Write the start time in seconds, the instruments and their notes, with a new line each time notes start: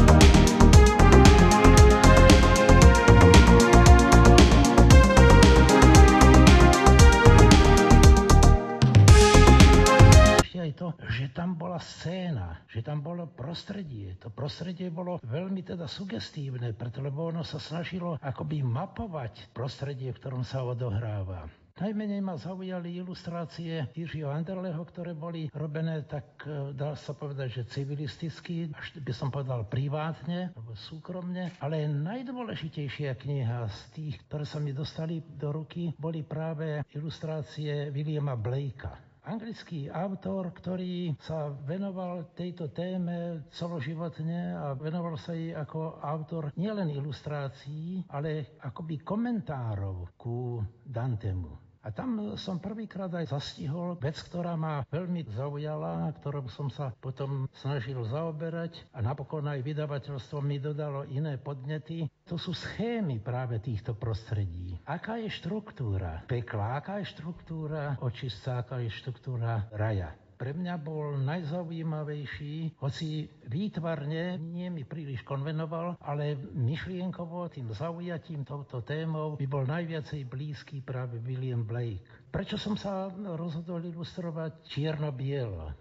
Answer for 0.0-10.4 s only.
Already playing: analog synth pad G3 A#3 D#4
0.08 analog synth bass D#2, synth arpeggio sound D#4, closed hi-hat
0.21 analog synth bass D#1, synth arpeggio sound G4, kick, snare, closed hi-hat
0.34 analog synth bass D#1, synth arpeggio sound D#3, snare, closed hi-hat
0.46 synth arpeggio sound G3, closed hi-hat
0.60 analog synth bass D#1, synth arpeggio sound A#3, closed hi-hat
0.73 analog synth bass F1, synth arpeggio sound F3, analog synth pad G#3 C4 F4, supersaw synth G#4, kick, closed hi-hat
0.86 synth arpeggio sound G#3, closed hi-hat
0.99 analog synth bass F1, synth arpeggio sound C4, supersaw synth G4, closed hi-hat
1.12 analog synth bass C2, synth arpeggio sound F4, closed hi-hat
1.25 analog synth bass F1, supersaw synth G#4, synth arpeggio sound G#4, kick, snare, closed hi-hat
1.38 analog synth bass F1, synth arpeggio sound F3, closed hi-hat
1.51 synth arpeggio sound G#3, supersaw synth G#4, closed hi-hat
1.64 analog synth bass F1, synth arpeggio sound C4, closed hi-hat
1.77 analog synth bass F1, synth arpeggio sound F3, kick, closed hi-hat
1.90 synth arpeggio sound G#3, closed hi-hat
2.03 analog synth bass F1, synth arpeggio sound C4, supersaw synth C5, closed hi-hat
2.17 analog synth bass F1, synth arpeggio sound F4, closed hi-hat
2.30 analog synth bass F1, synth arpeggio sound G#4, kick, snare, closed hi-hat
2.43 analog synth bass F1, synth arpeggio sound F3, closed hi-hat
2.56 synth arpeggio sound G#3, supersaw synth C5, closed hi-hat
2.69 analog synth bass F1, synth arpeggio sound C4, closed hi-hat
2.81 analog synth bass A#1, synth arpeggio sound F3, analog synth pad A#3 C#4, supersaw synth A#4, kick, closed hi-hat
2.95 synth arpeggio sound A#3, closed hi-hat
3.08 analog synth bass A#1, synth arpeggio sound C#4, closed hi-hat, mid tom
3.21 analog synth bass F2, synth arpeggio sound F4, closed hi-hat
3.34 analog synth bass A#1, synth arpeggio sound A#4, kick, snare, closed hi-hat
3.47 analog synth bass A#1, synth arpeggio sound F3, closed hi-hat
3.60 synth arpeggio sound A#3, supersaw synth F4, closed hi-hat
3.73 analog synth bass A#1, synth arpeggio sound C#4, closed hi-hat
3.86 analog synth bass A#1, synth arpeggio sound F3, kick, closed hi-hat
3.99 synth arpeggio sound A#3, closed hi-hat
4.12 analog synth bass A#1, synth arpeggio sound C#4, closed hi-hat
4.25 analog synth bass A#1, synth arpeggio sound F4, closed hi-hat
4.38 analog synth bass A#1, synth arpeggio sound A#4, kick, snare, closed hi-hat
4.51 analog synth bass A#1, synth arpeggio sound F3, snare, closed hi-hat
4.64 synth arpeggio sound A#3, closed hi-hat
4.77 analog synth bass A#1, synth arpeggio sound C#4, closed hi-hat
4.90 analog synth bass C2, synth arpeggio sound D#3, analog synth pad C4 D#4 G4, supersaw synth C5, kick, closed hi-hat
5.03 synth arpeggio sound G3, closed hi-hat
5.09 supersaw synth C5
5.16 analog synth bass C2, synth arpeggio sound C4, supersaw synth A#4, closed hi-hat
5.30 analog synth bass G1, synth arpeggio sound D#4, closed hi-hat
5.43 analog synth bass C2, synth arpeggio sound G4, kick, snare, closed hi-hat
5.56 analog synth bass C2, synth arpeggio sound D#3, closed hi-hat
5.68 synth arpeggio sound G3, supersaw synth G#4, closed hi-hat
5.82 analog synth bass C2, synth arpeggio sound C4, closed hi-hat
5.94 analog synth bass C2, synth arpeggio sound D#3, supersaw synth G4, kick, closed hi-hat
6.08 synth arpeggio sound G3, closed hi-hat
6.21 analog synth bass C2, synth arpeggio sound C4, closed hi-hat
6.34 analog synth bass C2, synth arpeggio sound D#4, closed hi-hat
6.46 analog synth bass C2, supersaw synth F4, synth arpeggio sound G4, kick, snare, closed hi-hat
6.60 analog synth bass C2, synth arpeggio sound D#3, closed hi-hat
6.72 synth arpeggio sound G3, supersaw synth G4, closed hi-hat
6.86 analog synth bass C2, synth arpeggio sound C4, closed hi-hat
6.98 analog synth bass D#1, synth arpeggio sound D#3, analog synth pad A#3 D#4, supersaw synth A#4, kick, closed hi-hat
7.12 synth arpeggio sound G3, closed hi-hat
7.25 analog synth bass D#1, synth arpeggio sound A#3, supersaw synth G#4, closed hi-hat, mid tom
7.38 analog synth bass A#1, synth arpeggio sound D#4, closed hi-hat
7.51 analog synth bass D#1, supersaw synth G4, synth arpeggio sound G4, kick, snare, closed hi-hat
7.64 analog synth bass D#1, synth arpeggio sound D#3, closed hi-hat
7.77 synth arpeggio sound G3, closed hi-hat
7.90 analog synth bass D#1, synth arpeggio sound A#3, closed hi-hat
8.03 analog synth bass D#1, synth arpeggio sound D#3, kick, closed hi-hat
8.17 synth arpeggio sound G3, closed hi-hat
8.30 analog synth bass D#1, synth arpeggio sound G4, closed hi-hat
8.43 analog synth bass D#1, synth arpeggio sound A#3, closed hi-hat
8.82 high tom
8.95 mid tom
9.08 analog synth bass F1, synth arpeggio sound F3, analog synth pad C4 F4 G#4, supersaw synth G#4, kick, closed hi-hat, crash
9.21 synth arpeggio sound G#3, closed hi-hat
9.34 analog synth bass F1, synth arpeggio sound C4, closed hi-hat
9.47 analog synth bass C2, synth arpeggio sound F4, closed hi-hat
9.60 analog synth bass F1, synth arpeggio sound G#4, kick, snare, closed hi-hat
9.73 analog synth bass F1, synth arpeggio sound F3, closed hi-hat
9.86 synth arpeggio sound G#3, supersaw synth C5, closed hi-hat
9.99 analog synth bass F1, synth arpeggio sound C4, closed hi-hat, mid tom
10.12 analog synth bass F1, synth arpeggio sound F3, supersaw synth D#5, kick, closed hi-hat
10.25 synth arpeggio sound G#3, closed hi-hat
10.38 analog synth bass F1, synth arpeggio sound C4, supersaw synth F5, closed hi-hat